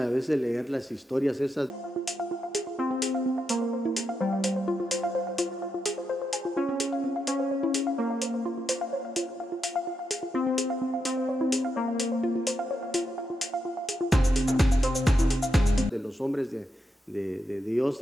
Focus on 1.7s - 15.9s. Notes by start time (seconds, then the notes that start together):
1.84 F5
1.96 F4
2.07 F5, open hi-hat
2.20 F5
2.31 F4
2.43 F5
2.55 G#4, open hi-hat
2.67 F4
2.79 C4 F4
2.91 C4
3.02 G#4, open hi-hat
3.15 F5
3.26 C4
3.38 F5
3.49 A#3 C5, open hi-hat
3.62 C5
3.73 C5
3.85 E4
3.96 G#4, open hi-hat
4.09 F5
4.20 G3 C5
4.33 F5
4.44 C5, open hi-hat
4.56 C5
4.68 F4
4.80 F4
4.91 C5, open hi-hat
5.03 F5
5.15 C5
5.27 F5
5.38 F4, open hi-hat
5.62 F5
5.74 F4
5.86 G#4, open hi-hat
5.98 C5
6.09 C5
6.22 C5
6.33 G#5, open hi-hat
6.45 F4
6.57 C#4 F4
6.69 C4
6.80 G#4, open hi-hat
6.92 F5
7.04 C4
7.16 F5
7.27 C#4 C5, open hi-hat
7.40 C5
7.51 C#5
7.63 E4
7.74 G#4, open hi-hat
7.87 F5
7.98 A#3 C#5
8.10 F5
8.22 C5, open hi-hat
8.34 C5
8.45 F4
8.58 F4
8.69 C5, open hi-hat
8.81 F5
8.93 C#5
9.05 F5
9.16 F4, open hi-hat
9.40 F5
9.52 F4
9.63 F5, open hi-hat
9.76 F5
9.87 F4
9.99 F5
10.11 G#4, open hi-hat
10.23 F4
10.34 C4 F4
10.46 C4
10.58 G#4, open hi-hat
10.70 F5
10.82 C4
10.94 F5
11.05 C4 C5, open hi-hat
11.17 C5
11.29 C#5
11.41 E4
11.52 G#4, open hi-hat
11.65 F5
11.76 A#3 C#5
11.88 F5
12.00 C5, open hi-hat
12.12 C5
12.23 F4
12.36 F4
12.47 C5, open hi-hat
12.59 F5
12.71 C#5
12.83 F5
12.94 F4, open hi-hat
13.18 F5
13.30 F4
13.41 F5, open hi-hat
13.54 F5
13.65 F4
13.77 F5
13.89 G#4, open hi-hat
14.01 F4
14.12 C3 C4 F4, kick, snare, shaker
14.24 C4, shaker
14.36 G#4, open hi-hat
14.48 F5, mid tom, shaker
14.59 C4, kick, snare, shaker
14.72 F5, shaker
14.83 C3 C4 C5, open hi-hat
14.95 C5, shaker
15.07 C5, kick, snare, shaker
15.19 E4, mid tom, shaker
15.30 G#4, open hi-hat
15.43 F5, shaker
15.54 G#2 G#3 C5, kick, snare, shaker
15.66 F5, shaker
15.78 F3 G#3 C4 C5, open hi-hat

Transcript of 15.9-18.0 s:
de los hombres de, Dios